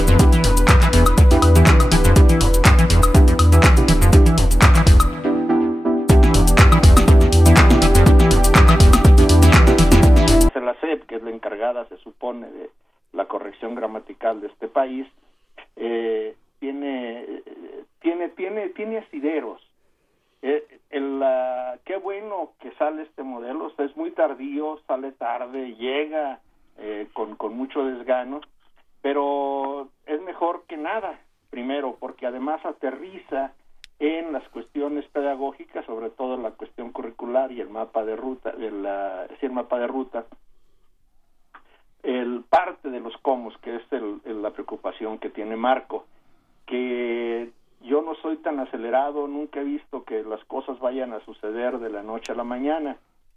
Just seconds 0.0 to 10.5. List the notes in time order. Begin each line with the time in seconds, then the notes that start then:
Already playing: D1 E3 B3 D4 B4
0.07 F2, cabasa
0.19 E2 B3 D4 E4 G4, kick, closed hi-hat, cabasa
0.33 E3, closed hi-hat, cabasa
0.44 E1 F2, open hi-hat
0.57 closed hi-hat, cabasa
0.69 G2, kick, clap, closed hi-hat, cabasa
0.82 E3, clap, closed hi-hat, cabasa
0.93 E1 E2, open hi-hat
1.06 closed hi-hat, cabasa, high woodblock
1.18 D2, kick, closed hi-hat, cabasa
1.31 E2 B3 D4 E4 G4, open hi-hat, cabasa
1.42 E2, open hi-hat, high woodblock
1.56 E3 B3 D4 E4 G4, closed hi-hat, cabasa
1.67 kick, clap, closed hi-hat, cabasa
1.80 B2, closed hi-hat, cabasa, high woodblock
1.91 D1 E3 B3 D4 E4 G4, open hi-hat
2.04 F2, closed hi-hat, cabasa
2.16 E2 B3 D4 E4 G4, kick, closed hi-hat, cabasa
2.29 E3, closed hi-hat, cabasa
2.41 E1 F2, open hi-hat
2.54 closed hi-hat, cabasa
2.65 G2, kick, clap, closed hi-hat, cabasa
2.78 E3, closed hi-hat, cabasa
2.90 E1 E2, open hi-hat
3.03 closed hi-hat, cabasa, high woodblock
3.14 D2 B3 D4 E4 G4, kick, closed hi-hat, cabasa
3.28 E2, closed hi-hat, cabasa
3.39 E2, open hi-hat, high woodblock
3.52 E3 B3 D4 E4 G4, closed hi-hat, cabasa
3.64 kick, clap, closed hi-hat, cabasa
3.77 B2 B3 D4 E4 G4, closed hi-hat, cabasa
3.88 D1 E3, open hi-hat
4.01 F2, cabasa
4.13 E2 B3 D4 E4 G4, kick, closed hi-hat, cabasa
4.26 E3, closed hi-hat, cabasa
4.37 E1 F2, open hi-hat
4.51 closed hi-hat, cabasa
4.62 G2, kick, clap, closed hi-hat, cabasa
4.75 E3, clap, closed hi-hat, cabasa
4.86 E1 E2, kick, open hi-hat
5.00 closed hi-hat, cabasa, high woodblock
5.24 B3 D4 E4 G4
5.49 B3 D4 E4 G4
5.85 B3 D4 E4 G4
6.09 E2 E3 B3 D4 E4 G4, kick, closed hi-hat, cabasa
6.23 E3, snare, cabasa
6.34 E1 F2, open hi-hat
6.47 closed hi-hat, cabasa
6.58 G2, kick, clap, closed hi-hat, cabasa
6.72 E3, cabasa, high woodblock
6.83 E1 E2, kick, open hi-hat
6.97 snare, closed hi-hat, cabasa, high woodblock
7.08 D2 B3 D4 E4 G4, kick, closed hi-hat, cabasa
7.21 E2, snare, cabasa
7.32 E2, open hi-hat
7.46 E3 B3 D4 E4 G4, closed hi-hat, cabasa
7.57 kick, clap, closed hi-hat, cabasa
7.70 B2 B3 D4 E4 G4, snare, cabasa
7.82 E1 E3, open hi-hat
7.95 F2, closed hi-hat, cabasa
8.06 E2 B3 D4 E4 G4, kick, closed hi-hat, cabasa
8.19 E3, snare, cabasa
8.31 E1 F2, open hi-hat
8.44 closed hi-hat, cabasa
8.55 G2, kick, clap, closed hi-hat, cabasa
8.68 E3, clap, cabasa, high woodblock
8.80 E1 E2, kick, open hi-hat
8.93 snare, closed hi-hat, cabasa, high woodblock
9.04 D2, kick, closed hi-hat, cabasa
9.17 E2 B3 D4 E4 G4, open hi-hat, cabasa
9.29 E2 B3 D4 E4 G4, open hi-hat
9.42 E3, snare, closed hi-hat, cabasa
9.53 kick, clap, closed hi-hat, cabasa
9.67 B2 B3 D4 E4 G4, snare, cabasa
9.78 E1 E3, open hi-hat
9.91 F2 B3 D4 E4 G4, snare, closed hi-hat, cabasa
10.03 E2 B3 D4 E4 G4, kick, closed hi-hat, cabasa
10.16 E3, snare, cabasa
10.28 E1 F2, open hi-hat
10.41 closed hi-hat, cabasa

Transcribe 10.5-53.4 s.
hace la SEP, que es la encargada, se supone, de la corrección gramatical de este país, eh, tiene tiene tiene tiene asideros. Eh, el, qué bueno que sale este modelo es muy tardío sale tarde llega eh, con con mucho desgano pero es mejor que nada primero porque además aterriza en las cuestiones pedagógicas sobre todo la cuestión curricular y el mapa de ruta el, el mapa de ruta el parte de los comos que es el, la preocupación que tiene Marco que yo no soy tan acelerado, nunca he visto que las cosas vayan a suceder de la noche a la mañana.